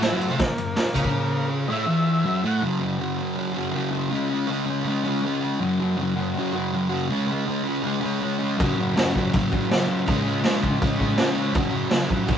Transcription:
Already playing: distorted electric guitar A2 A3
0.02 transistor combo organ E4, snare, ride
0.11 distorted electric guitar F#2 F#3
0.21 transistor combo organ A3, ride
0.29 distorted electric guitar C3 C4
0.39 muted distorted electric guitar stroke, kick, snare, ride
0.43 transistor combo organ A#3
0.58 distorted electric guitar F#2, ride
0.76 snare, ride
0.94 distorted electric guitar C#3 C#4, kick, ride
1.04 kick
1.68 distorted electric guitar A2 A3, transistor combo organ D#5
1.73 transistor combo organ E5
1.86 distorted electric guitar E2 E3
2.25 distorted electric guitar F#2 F#3
2.43 distorted electric guitar A2 A3
2.47 transistor combo organ F#5
2.61 distorted electric guitar F#2 C#3
2.66 distorted electric guitar F#3
2.80 distorted electric guitar F#3
2.84 distorted electric guitar C#3
2.98 distorted electric guitar F#2 C#3
3.03 distorted electric guitar F#3
3.18 distorted electric guitar F#3
3.22 distorted electric guitar C#3
3.35 distorted electric guitar F#2 C#3
3.40 distorted electric guitar F#3
3.53 distorted electric guitar C#3 F#3
3.58 distorted electric guitar F#2
3.72 distorted electric guitar F#2 C#3
3.76 distorted electric guitar F#3
3.91 distorted electric guitar F#3
3.96 distorted electric guitar C#3
4.09 distorted electric guitar C#3 G#3
4.14 distorted electric guitar C#4
4.29 distorted electric guitar C#4
4.34 distorted electric guitar G#3
4.47 distorted electric guitar C#3 G#3
4.52 distorted electric guitar C#4
4.66 distorted electric guitar C#4
4.70 distorted electric guitar G#3
4.84 distorted electric guitar C#3 G#3
4.89 distorted electric guitar C#4
5.04 distorted electric guitar C#3 G#3 C#4
5.22 distorted electric guitar C#3 G#3
5.27 distorted electric guitar C#4
5.41 distorted electric guitar G#3 C#4
5.60 distorted electric guitar F#2 C#3
5.64 distorted electric guitar F#3
5.80 distorted electric guitar C#3 F#3
5.97 distorted electric guitar F#2 C#3
6.02 distorted electric guitar F#3
6.16 distorted electric guitar F#3
6.20 distorted electric guitar C#3
6.34 distorted electric guitar F#2 C#3
6.39 distorted electric guitar F#3
6.53 distorted electric guitar C#3 F#3
6.58 distorted electric guitar F#2
6.72 distorted electric guitar F#2 C#3
6.76 distorted electric guitar F#3
6.89 distorted electric guitar F#3
6.93 distorted electric guitar C#3
7.08 distorted electric guitar C#3 G#3
7.12 distorted electric guitar C#4
7.27 distorted electric guitar C#4
7.32 distorted electric guitar G#3
7.45 distorted electric guitar C#3 G#3
7.50 distorted electric guitar C#4
7.63 distorted electric guitar C#4
7.68 distorted electric guitar G#3
7.82 distorted electric guitar C#3 G#3 C#4
8.00 distorted electric guitar G#3 C#4
8.05 distorted electric guitar C#3
8.19 distorted electric guitar C#3 G#3
8.24 distorted electric guitar C#4
8.39 distorted electric guitar G#3 C#4
8.57 distorted electric guitar F#2 C#3, kick, crash
8.62 distorted electric guitar F#3
8.76 distorted electric guitar F#3
8.81 distorted electric guitar C#3
8.95 distorted electric guitar F#2 C#3, snare, crash
8.99 distorted electric guitar F#3
9.14 distorted electric guitar F#3, kick
9.18 distorted electric guitar C#3
9.33 distorted electric guitar F#2 C#3, kick, crash
9.37 distorted electric guitar F#3
9.50 distorted electric guitar C#3 F#3, kick
9.55 distorted electric guitar F#2
9.69 distorted electric guitar F#2 C#3, snare, crash
9.74 distorted electric guitar F#3
9.86 distorted electric guitar F#3
9.91 distorted electric guitar C#3
10.05 distorted electric guitar C#3 G#3, kick, crash
10.10 distorted electric guitar C#4
10.23 distorted electric guitar C#4
10.28 distorted electric guitar G#3
10.41 distorted electric guitar C#3 G#3, snare, crash
10.46 distorted electric guitar C#4
10.60 distorted electric guitar C#4, kick
10.65 distorted electric guitar G#3
10.79 distorted electric guitar C#3 G#3, kick, crash
10.84 distorted electric guitar C#4
10.97 distorted electric guitar G#3 C#4, kick
11.02 distorted electric guitar C#3
11.17 distorted electric guitar C#3 G#3, snare, crash
11.21 distorted electric guitar C#4
11.34 distorted electric guitar C#4
11.39 distorted electric guitar G#3
11.52 distorted electric guitar F#2 C#3, kick, crash
11.57 distorted electric guitar F#3
11.71 distorted electric guitar F#3
11.75 distorted electric guitar C#3
11.88 distorted electric guitar F#2 C#3, snare, crash
11.93 distorted electric guitar F#3
12.07 distorted electric guitar F#3, kick
12.11 distorted electric guitar C#3
12.27 distorted electric guitar F#2 C#3, kick, crash
12.31 distorted electric guitar F#3

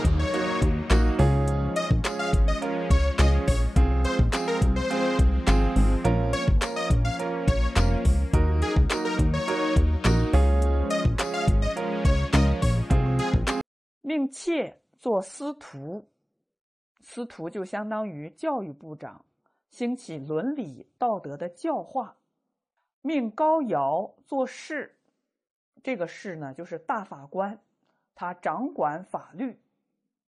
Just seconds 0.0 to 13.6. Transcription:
Already playing: analog synth pad F#3 A#3 D#4, grand piano A#3 D#4 G#4, downlifter
0.05 analog synth bass D#2, kick, closed hi-hat
0.19 supersaw synth C#5
0.33 grand piano A#3 D#4 F#4, closed hi-hat
0.62 analog synth bass D#2, kick, closed hi-hat
0.90 analog synth bass A#1, grand piano A#3 D#4 F#4, snare, clap, closed hi-hat, tambourine
1.19 analog synth bass C#2, analog synth pad F3 G#3 C#4, grand piano C#4 F4 G#4, open hi-hat
1.48 closed hi-hat
1.76 supersaw synth D#5, closed hi-hat
1.91 analog synth bass A#1, kick
2.04 grand piano C#4 F4 G#4, snare, clap, closed hi-hat, tambourine
2.19 supersaw synth F5
2.33 analog synth bass G#1, kick, closed hi-hat
2.48 supersaw synth D#5
2.62 grand piano C#4 F4 A#4, closed hi-hat
2.90 analog synth bass C#2, supersaw synth C#5, kick, closed hi-hat
3.18 analog synth bass C#2, grand piano C#4 F4 G#4, supersaw synth D#5, snare, clap, closed hi-hat, tambourine
3.48 analog synth bass A#1, supersaw synth C#5, kick, open hi-hat
3.76 analog synth bass C2, analog synth pad G#3 C4, grand piano C4 F4 G#4, kick, closed hi-hat
4.05 supersaw synth C5, closed hi-hat
4.19 analog synth bass A#1, kick
4.33 grand piano C4 F4 G#4, snare, clap, closed hi-hat, tambourine
4.48 supersaw synth A#4
4.62 analog synth bass C2, kick, closed hi-hat
4.76 supersaw synth C5
4.90 grand piano C4 F4 G#4, closed hi-hat
5.19 analog synth bass C2, kick, closed hi-hat
5.47 analog synth bass G#1, grand piano C4 F4 G#4, snare, clap, closed hi-hat, tambourine
5.76 analog synth bass G#1, open hi-hat
6.04 analog synth bass A#1, analog synth pad A#3 C#4, grand piano C#4 F4 A#4, closed hi-hat
6.33 supersaw synth C#5, closed hi-hat
6.48 analog synth bass G#1, kick
6.61 grand piano C#4 F4 A#4, snare, clap, closed hi-hat, tambourine
6.76 supersaw synth D#5
6.90 analog synth bass A#1, kick, closed hi-hat
7.05 supersaw synth F5
7.19 grand piano C#4 F4 A#4, closed hi-hat
7.48 analog synth bass A#1, supersaw synth C#5, kick, closed hi-hat
7.76 analog synth bass F1, grand piano C#4 F4 A#4, snare, clap, closed hi-hat, tambourine
8.05 analog synth bass C#2, kick, open hi-hat
8.33 analog synth bass D#2, analog synth pad F#3 D#4, grand piano D#4 F#4 A#4, kick, closed hi-hat
8.62 supersaw synth G#4, closed hi-hat
8.76 analog synth bass C#2, kick
8.90 grand piano D#4 F#4 A#4, snare, clap, closed hi-hat, tambourine
9.05 supersaw synth A#4
9.19 analog synth bass D#2, kick, closed hi-hat
9.34 supersaw synth C#5
9.48 grand piano D#4 F#4 A#4, closed hi-hat
9.76 analog synth bass D#2, kick, closed hi-hat
10.04 analog synth bass A#1, grand piano D#4 F#4 A#4, snare, clap, closed hi-hat, tambourine
10.33 analog synth bass C#2, analog synth pad F3 G#3 C#4, grand piano C#4 F4 G#4, open hi-hat
10.62 closed hi-hat
10.90 supersaw synth D#5, closed hi-hat
11.05 analog synth bass A#1, kick
11.19 grand piano C#4 F4 G#4, snare, clap, closed hi-hat, tambourine
11.34 supersaw synth F5
11.48 analog synth bass G#1, kick, closed hi-hat
11.62 supersaw synth D#5
11.76 grand piano C#4 F4 A#4, closed hi-hat
12.05 analog synth bass C#2, supersaw synth C#5, kick, closed hi-hat
12.33 analog synth bass C#2, grand piano C#4 F4 A#4, supersaw synth D#5, snare, clap, closed hi-hat, tambourine
12.62 analog synth bass A#1, supersaw synth C#5, kick, open hi-hat
12.90 analog synth bass C2, grand piano C4 F4 G#4, analog synth pad C4, kick, closed hi-hat
13.19 supersaw synth G#4, closed hi-hat
13.33 analog synth bass A#1, kick
13.47 grand piano C4 F4 G#4, snare, clap, closed hi-hat, tambourine

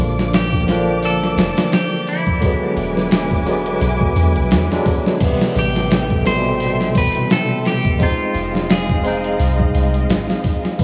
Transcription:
Already playing: 808-style bass A#1, tine electric piano D3 F3 A#3 D4, string section A#3 D5 D6
0.19 snare
0.33 clean electric guitar G4, snare, open hi-hat
0.53 kick
0.67 tine electric piano D3 F3 A#3, snare, open hi-hat
0.71 tine electric piano D4
1.03 clean electric guitar A4, open hi-hat
1.24 snare
1.37 808-style bass F1, snare, open hi-hat
1.57 snare, open hi-hat
1.72 clean electric guitar G4, snare, open hi-hat
2.07 clean electric guitar E4, open hi-hat
2.27 kick
2.41 tine electric piano D3 F#3 G#3, string section B4 E5 G#5 D6, kick, open hi-hat
2.46 tine electric piano B3
2.77 808-style bass E1, open hi-hat
2.97 snare
3.11 snare, open hi-hat
3.31 kick
3.46 tine electric piano D3 F#3 G#3, open hi-hat
3.50 tine electric piano B3
3.66 closed hi-hat
3.81 808-style bass B1, open hi-hat
4.01 kick
4.16 808-style bass E2, open hi-hat
4.36 808-style bass B1, closed hi-hat
4.51 808-style bass E2, snare, open hi-hat
4.71 tine electric piano D3 F#3 G#3 D4, snare
4.86 kick, open hi-hat
5.06 snare
5.20 tine electric piano C3 E3 G3, string section A4 E5 G5, kick, open hi-hat, crash
5.25 tine electric piano B3
5.41 snare
5.56 808-style bass A1, clean electric guitar G4, open hi-hat
5.76 snare
5.91 snare, open hi-hat
6.10 kick
6.25 tine electric piano C3 E3 G3, clean electric guitar C5, snare, open hi-hat
6.29 tine electric piano B2
6.60 open hi-hat
6.81 snare
6.95 808-style bass G1, clean electric guitar B4, kick, open hi-hat
7.15 closed hi-hat
7.30 clean electric guitar A4, snare, open hi-hat
7.65 clean electric guitar G4, snare, open hi-hat
7.85 kick
7.99 tine electric piano G#3 C4 D#4, string section G#3 D#5 F5, kick, open hi-hat
8.03 clean electric guitar F4, tine electric piano G5
8.35 808-style bass F1, open hi-hat
8.55 snare
8.70 clean electric guitar G#4, snare, open hi-hat
8.89 kick
9.03 tine electric piano G#3 C4 D#4, open hi-hat
9.08 tine electric piano G5
9.24 closed hi-hat
9.39 808-style bass C2, open hi-hat
9.59 kick
9.74 808-style bass C2, open hi-hat
9.94 closed hi-hat
10.09 808-style bass G#1, snare, open hi-hat
10.30 snare
10.44 kick, open hi-hat
10.65 snare
10.78 tine electric piano C3 E3, string section A4 E5 G5, kick, open hi-hat

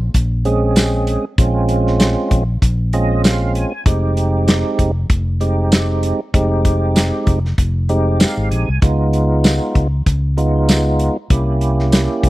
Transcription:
0.14 fingered electric bass A#1, kick, closed hi-hat
0.45 tonewheel organ G#3 C4 C#4 G#4, closed hi-hat
0.76 snare, closed hi-hat, tambourine
1.07 closed hi-hat
1.38 fingered electric bass A#1, tonewheel organ G#3 C4 C#4 F4, kick, closed hi-hat
1.69 closed hi-hat
1.87 snare
2.00 snare, closed hi-hat, tambourine
2.31 fingered electric bass A#1, kick, closed hi-hat
2.62 fingered electric bass A#1, kick, closed hi-hat
2.93 tonewheel organ G#3 C4 C#4 F4 D#5, closed hi-hat
3.24 tonewheel organ F5, snare, closed hi-hat, tambourine
3.55 tonewheel organ G#5, closed hi-hat
3.86 fingered electric bass F1, tonewheel organ G#3 C4 D#4 G4, kick, closed hi-hat
4.17 closed hi-hat
4.48 snare, closed hi-hat, tambourine
4.79 fingered electric bass F1, kick, closed hi-hat
5.10 fingered electric bass F1, kick, closed hi-hat
5.40 tonewheel organ G#3 C4 D#4 G4, closed hi-hat
5.72 snare, closed hi-hat, tambourine
6.03 closed hi-hat
6.34 fingered electric bass F1, tonewheel organ G#3 C4 D#4 G4, kick, closed hi-hat
6.65 kick, closed hi-hat
6.96 snare, closed hi-hat, tambourine
7.27 fingered electric bass F1, kick, closed hi-hat
7.45 snare
7.58 fingered electric bass F1, kick, closed hi-hat
7.89 tonewheel organ G#3 C4 D#4 G4, closed hi-hat
8.20 tonewheel organ F5, snare, closed hi-hat, tambourine
8.37 fingered electric bass G#1
8.51 fingered electric bass A#1, tonewheel organ G#5, closed hi-hat
8.68 fingered electric bass C2
8.82 fingered electric bass C#2, tonewheel organ G#3 B3 D#4 F4, kick, closed hi-hat
9.13 closed hi-hat
9.44 snare, closed hi-hat, tambourine
9.75 fingered electric bass C#2, kick, closed hi-hat
10.06 fingered electric bass C#2, kick, closed hi-hat
10.37 tonewheel organ G#3 B3 D#4 F4, closed hi-hat
10.69 snare, closed hi-hat, tambourine
10.99 closed hi-hat
11.30 fingered electric bass C2, tonewheel organ A#3 C#4 E4 G4, kick, closed hi-hat
11.61 closed hi-hat
11.79 snare
11.92 snare, closed hi-hat, tambourine
12.23 fingered electric bass C2, kick, closed hi-hat

